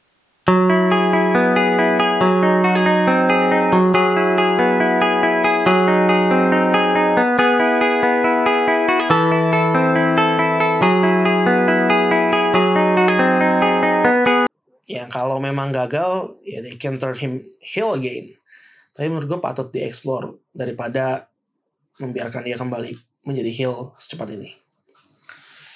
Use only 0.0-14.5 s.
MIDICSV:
0, 0, Header, 1, 2, 480
1, 0, Start_track
1, 0, Key_signature, 4, "major"
1, 0, Tempo, 430416
1, 540, Time_signature, 4, 2, 24, 8
1, 16134, End_track
2, 0, Start_track
2, 0, Title_t, "Clean electric guitar"
2, 0, Program_c, 0, 27
2, 534, Note_on_c, 0, 54, 66
2, 776, Note_on_c, 0, 64, 48
2, 1021, Note_on_c, 0, 68, 50
2, 1251, Note_off_c, 0, 64, 0
2, 1264, Note_on_c, 0, 64, 54
2, 1503, Note_on_c, 0, 59, 59
2, 1739, Note_off_c, 0, 68, 0
2, 1743, Note_on_c, 0, 68, 56
2, 1979, Note_off_c, 0, 64, 0
2, 1992, Note_on_c, 0, 64, 54
2, 2222, Note_off_c, 0, 68, 0
2, 2227, Note_on_c, 0, 68, 59
2, 2459, Note_off_c, 0, 54, 0
2, 2463, Note_on_c, 0, 54, 64
2, 2518, Note_off_c, 0, 59, 0
2, 2522, Note_off_c, 0, 64, 0
2, 2707, Note_on_c, 0, 63, 45
2, 2942, Note_off_c, 0, 68, 0
2, 2946, Note_on_c, 0, 66, 49
2, 3070, Note_off_c, 0, 66, 0
2, 3070, Note_on_c, 0, 68, 45
2, 3176, Note_off_c, 0, 63, 0
2, 3190, Note_on_c, 0, 63, 54
2, 3430, Note_on_c, 0, 60, 61
2, 3663, Note_off_c, 0, 68, 0
2, 3676, Note_on_c, 0, 68, 59
2, 3906, Note_off_c, 0, 63, 0
2, 3920, Note_on_c, 0, 63, 52
2, 4152, Note_off_c, 0, 54, 0
2, 4156, Note_on_c, 0, 54, 67
2, 4202, Note_off_c, 0, 60, 0
2, 4207, Note_off_c, 0, 63, 0
2, 4391, Note_off_c, 0, 54, 0
2, 4395, Note_on_c, 0, 54, 70
2, 4398, Note_off_c, 0, 68, 0
2, 4402, Note_on_c, 0, 68, 57
2, 4646, Note_on_c, 0, 64, 48
2, 4882, Note_off_c, 0, 68, 0
2, 4887, Note_on_c, 0, 68, 48
2, 5117, Note_on_c, 0, 59, 55
2, 5343, Note_off_c, 0, 64, 0
2, 5356, Note_on_c, 0, 64, 56
2, 5589, Note_off_c, 0, 68, 0
2, 5594, Note_on_c, 0, 68, 58
2, 5820, Note_off_c, 0, 64, 0
2, 5833, Note_on_c, 0, 64, 56
2, 6067, Note_off_c, 0, 68, 0
2, 6072, Note_on_c, 0, 68, 59
2, 6301, Note_off_c, 0, 54, 0
2, 6315, Note_on_c, 0, 54, 71
2, 6317, Note_off_c, 0, 68, 0
2, 6322, Note_on_c, 0, 68, 60
2, 6363, Note_off_c, 0, 64, 0
2, 6364, Note_off_c, 0, 59, 0
2, 6555, Note_on_c, 0, 63, 54
2, 6788, Note_off_c, 0, 68, 0
2, 6792, Note_on_c, 0, 68, 48
2, 7036, Note_on_c, 0, 60, 53
2, 7259, Note_off_c, 0, 63, 0
2, 7273, Note_on_c, 0, 63, 54
2, 7513, Note_off_c, 0, 68, 0
2, 7518, Note_on_c, 0, 68, 61
2, 7743, Note_off_c, 0, 63, 0
2, 7756, Note_on_c, 0, 63, 59
2, 7993, Note_off_c, 0, 60, 0
2, 7997, Note_on_c, 0, 59, 62
2, 8040, Note_off_c, 0, 54, 0
2, 8042, Note_off_c, 0, 63, 0
2, 8043, Note_off_c, 0, 68, 0
2, 8224, Note_off_c, 0, 59, 0
2, 8237, Note_on_c, 0, 59, 69
2, 8244, Note_on_c, 0, 68, 59
2, 8472, Note_on_c, 0, 64, 50
2, 8698, Note_off_c, 0, 68, 0
2, 8712, Note_on_c, 0, 68, 52
2, 8942, Note_off_c, 0, 59, 0
2, 8955, Note_on_c, 0, 59, 59
2, 9188, Note_off_c, 0, 64, 0
2, 9192, Note_on_c, 0, 64, 54
2, 9424, Note_off_c, 0, 68, 0
2, 9437, Note_on_c, 0, 68, 63
2, 9673, Note_off_c, 0, 64, 0
2, 9677, Note_on_c, 0, 64, 54
2, 9905, Note_off_c, 0, 68, 0
2, 9910, Note_on_c, 0, 66, 59
2, 10033, Note_off_c, 0, 66, 0
2, 10033, Note_on_c, 0, 68, 48
2, 10149, Note_on_c, 0, 52, 76
2, 10150, Note_off_c, 0, 68, 0
2, 10157, Note_on_c, 0, 69, 63
2, 10198, Note_off_c, 0, 59, 0
2, 10385, Note_off_c, 0, 64, 0
2, 10389, Note_on_c, 0, 64, 56
2, 10613, Note_off_c, 0, 69, 0
2, 10626, Note_on_c, 0, 69, 48
2, 10869, Note_on_c, 0, 60, 58
2, 11098, Note_off_c, 0, 64, 0
2, 11103, Note_on_c, 0, 64, 54
2, 11336, Note_off_c, 0, 69, 0
2, 11349, Note_on_c, 0, 69, 62
2, 11582, Note_off_c, 0, 64, 0
2, 11586, Note_on_c, 0, 64, 61
2, 11812, Note_off_c, 0, 69, 0
2, 11825, Note_on_c, 0, 69, 51
2, 12061, Note_off_c, 0, 52, 0
2, 12064, Note_off_c, 0, 69, 0
2, 12066, Note_on_c, 0, 54, 70
2, 12073, Note_on_c, 0, 68, 55
2, 12113, Note_off_c, 0, 60, 0
2, 12113, Note_off_c, 0, 64, 0
2, 12304, Note_on_c, 0, 64, 49
2, 12546, Note_off_c, 0, 68, 0
2, 12550, Note_on_c, 0, 68, 51
2, 12786, Note_on_c, 0, 59, 59
2, 13012, Note_off_c, 0, 64, 0
2, 13025, Note_on_c, 0, 64, 55
2, 13265, Note_off_c, 0, 68, 0
2, 13269, Note_on_c, 0, 68, 67
2, 13495, Note_off_c, 0, 64, 0
2, 13509, Note_on_c, 0, 64, 62
2, 13744, Note_off_c, 0, 68, 0
2, 13748, Note_on_c, 0, 68, 61
2, 13970, Note_off_c, 0, 54, 0
2, 13984, Note_on_c, 0, 54, 70
2, 13990, Note_off_c, 0, 68, 0
2, 13994, Note_on_c, 0, 68, 62
2, 14031, Note_off_c, 0, 59, 0
2, 14033, Note_off_c, 0, 64, 0
2, 14227, Note_on_c, 0, 63, 54
2, 14461, Note_off_c, 0, 68, 0
2, 14466, Note_on_c, 0, 66, 59
2, 14589, Note_off_c, 0, 66, 0
2, 14589, Note_on_c, 0, 68, 44
2, 14711, Note_on_c, 0, 60, 59
2, 14938, Note_off_c, 0, 63, 0
2, 14952, Note_on_c, 0, 63, 53
2, 15176, Note_off_c, 0, 68, 0
2, 15190, Note_on_c, 0, 68, 59
2, 15408, Note_off_c, 0, 63, 0
2, 15421, Note_on_c, 0, 63, 54
2, 15660, Note_off_c, 0, 60, 0
2, 15664, Note_on_c, 0, 59, 76
2, 15709, Note_off_c, 0, 63, 0
2, 15710, Note_off_c, 0, 54, 0
2, 15713, Note_off_c, 0, 68, 0
2, 15890, Note_off_c, 0, 59, 0
2, 15903, Note_on_c, 0, 59, 82
2, 15910, Note_on_c, 0, 68, 61
2, 16134, Note_off_c, 0, 59, 0
2, 16134, Note_off_c, 0, 68, 0
2, 16134, End_track
0, 0, End_of_file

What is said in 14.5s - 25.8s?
yang kalau memang gagal ya they can turn him heel again tapi menurut gue patut dieksplor daripada membiarkan dia kembali menjadi heel secepat ini